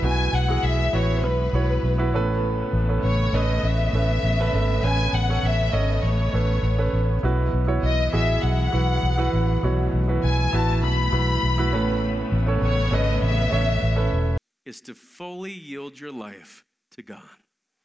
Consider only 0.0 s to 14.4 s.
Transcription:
Already playing: E3 B3 E4 F#4 A4 B4
0.02 B1 B2 G#3 E4 F#4 B4 G#5
0.33 B1 F#5
0.48 E4 F#4 G#4
0.63 B1 E5
0.93 A1 E4 F#4 B4 C#5
1.23 B1 B4
1.53 B1 E4 F#4 C#5
1.83 B1
1.98 E4 F#4 B4
2.13 A1 A2 C#3 A3 C#4 A4 B4
2.73 A1
2.89 C#4 A4 B4
3.03 A1 C#5
3.33 A1 C#4 A4 B4 D#5
3.63 A1 E5
3.93 A1 C#4 A4 B4
4.23 A1
4.39 C#4 A4 B4
4.53 G#1 A3
4.83 A1 C#4 A4 B4 G#5
5.13 A1 F#5
5.29 C#4 A4 C#5
5.43 A1 E5
5.72 G#1 C#4 A4 C#5 D#5
6.03 A1 C#5
6.33 A1 C#4 A4 B4
6.63 A1
6.78 C#4 A4 B4
6.93 A1
7.22 B1 B2 E3 F#3 E4 F#4 B4
7.53 B1
7.67 E4 F#4 C#5
7.83 B1 D#5
8.13 A1 E4 F#4 G#4 E5
8.42 B1 F#5
8.72 B1 E4 F#4 B4
9.03 B1
9.18 E4 F#4 B4
9.33 A1
9.63 B1 B2 A3 E4 F#4 C#5
9.93 B1
10.08 E4 F#4 B4
10.23 B1 G#5
10.53 A1 E4 F#4 B4 A5
10.83 B1 B5
11.12 B1 E4 F#4 B4
11.43 B1
11.58 E4 F#4 B4
11.73 A1 A2 C#3 B3 C#4 A4 B4
12.32 A1
12.46 C#4 A4 C#5
12.62 A1 C#5
12.91 G#1 C#4 A4 B4 D#5
13.22 A1 E5
13.51 A1 C#4 A4 C#5
13.83 A1
13.96 C#4 A4 B4
14.12 E1

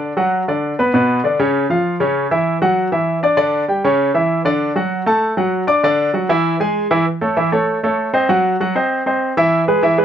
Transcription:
Already playing: D3 D4 D5
0.17 F#3 F#4 F#5
0.48 D3 D4 D5
0.79 B3 B4 B5
0.94 B2 B3 B4
1.24 D3 D4 D5
1.39 C#3 C#4 C#5
1.70 F3 F4 F5
2.00 C#3 C#4 C#5
2.31 E3 E4 E5
2.62 F#3 F#4 F#5
2.92 E3 E4 E5
3.23 D4 D5 D6
3.37 D3 D4 D5
3.68 G3 G4 G5
3.84 C#3 C#4 C#5
4.14 E3 E4 E5
4.45 D3 D4 D5
4.76 F#3 F#4 F#5
5.06 A3 A4 A5
5.37 F#3 F#4 F#5
5.67 D4 D5 D6
5.83 D3 D4 D5
6.14 F#3 F#4 F#5
6.29 E3 E4 E5
6.60 G#3 G#4 G#5
6.91 E3 E4 E5
7.21 A3 A4 C#5
7.37 E3 E4 E5
7.52 A3 A4 C#5
7.83 A3 A4 C#5
8.14 C4 C5 D#5
8.29 F#3 F#4 F#5
8.60 F#3 F#4 F#5
8.75 C4 C5 D#5
9.06 C4 C5 D#5
9.37 E3 E4 E5
9.68 G#3 G#4 B4
9.83 E3 E4 E5
9.98 G#3 G#4 B4

